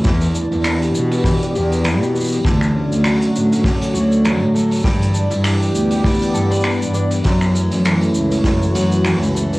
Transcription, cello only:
X:1
M:4/4
L:1/16
Q:"Swing 16ths" 1/4=100
K:D
V:1 name="Cello" clef=bass
E,,2 z E,,2 z B,,2 z2 E,,3 B,,2 z | D,,2 z D,,2 z A,,2 z2 D,,3 A,,2 z | G,,2 z G,,2 z D,,2 z2 G,, z2 G,,2 z | F,,2 z F,,2 z C,,2 z2 F,,3 C,,2 z |]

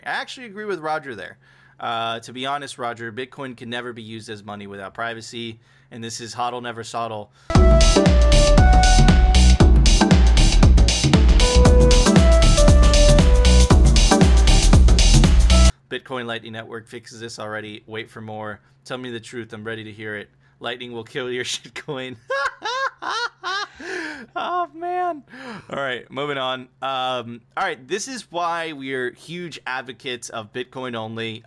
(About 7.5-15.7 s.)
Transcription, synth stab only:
X:1
M:4/4
L:1/16
Q:"Swing 16ths" 1/4=117
K:Em
V:1 name="Synth stab"
[G,A,DEF]3 [G,A,DEG]12- [G,A,DEG] | [G,A,DEF]3 [G,A,DEG]8- [G,A,DEG] [G,A,DEA]4 | [G,A,DEF]3 [G,A,DEG]12- [G,A,DEG] | [G,A,DEF]3 [G,A,DEG]12- [G,A,DEG] |]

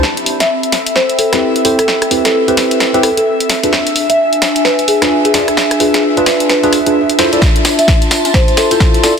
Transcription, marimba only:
X:1
M:4/4
L:1/16
Q:"Swing 16ths" 1/4=130
K:Am
V:1 name="Marimba"
z3 e3 z2 c2 A2 z2 A A | z3 A A z4 z A A z4 | z3 e3 z2 B2 ^G2 z G2 z | z2 ^G G z B B z B3 z4 z |
z3 e3 z2 c2 A2 z2 A z |]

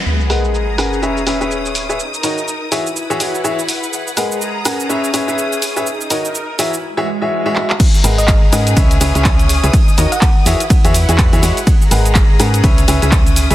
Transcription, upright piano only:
X:1
M:4/4
L:1/16
Q:"Swing 16ths" 1/4=124
K:G#m
V:1 name="Upright piano"
z2 [G,GABf]4 [CGABf]2 [CGBce] z [CGBce] [CGBce]4 [GBce] | z2 [D,FAcd] z3 [E,FGce] z2 [E,FGce] [E,FGcf] z [E,FGce] z3 | z2 [G,GABf]4 [CGABf]2 [CGBce] z [CGBce] [CGBce]4 [GBce] | z2 [D,FAcd] z3 [E,FGce] z2 [E,FGce] z [E,FGce]2 [E,FGce] [G,FGce] z |
z2 [G,GABf]4 [CGABf]2 [CGBce] z [CGBce] [CGBce]4 [GBce] | z2 [D,FAcd] z3 [E,FGce] z2 [E,FGce] z [E,FGce]2 [E,FGce] [G,FGce] z | z2 [G,GABf]4 [CGABf]2 [CGBce] z [CGBce] [CGBce]4 [GBce] |]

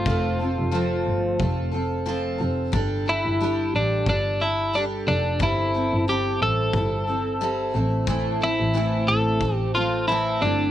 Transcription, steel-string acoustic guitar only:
X:1
M:4/4
L:1/8
Q:"Swing 16ths" 1/4=90
K:C
V:1 name="Steel-string acoustic guitar"
[F,A,CFA] [CFA] [F,A,CFA]2 [A,CFA] [CFA] [F,A,CFA] [CFA] | [G,DGA] [DGA] [G,DGA]2 [G,DGA] [DGA] [G,DGA] [DGA] | [G,CEA] [CEA] [G,CEA]2 [G,CEA] [CEA] [G,CEA] [A,CEA] | [A,,E,A,CEA] [A,CEA] [A,,E,A,CEA]2 [A,CEA] [A,CA] [A,,E,A,CEA] [A,CEA] |]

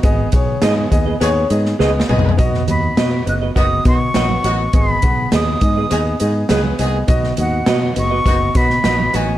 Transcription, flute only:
X:1
M:4/4
L:1/8
Q:1/4=102
K:B
V:1 name="Flute"
z8 | z b2 f' d' c'3 | b2 d'4 z2 | z f2 c'2 b2 g |]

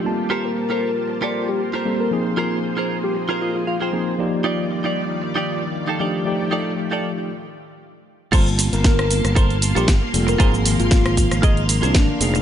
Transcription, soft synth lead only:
X:1
M:4/4
L:1/16
Q:"Swing 16ths" 1/4=116
K:Gm
V:1 name="Soft synth lead"
z3 B6 z2 G z3 B | z6 z G z2 F F F F z2 | z16 | z16 |
z3 B6 z2 G z3 B | B z2 F4 z4 D4- D |]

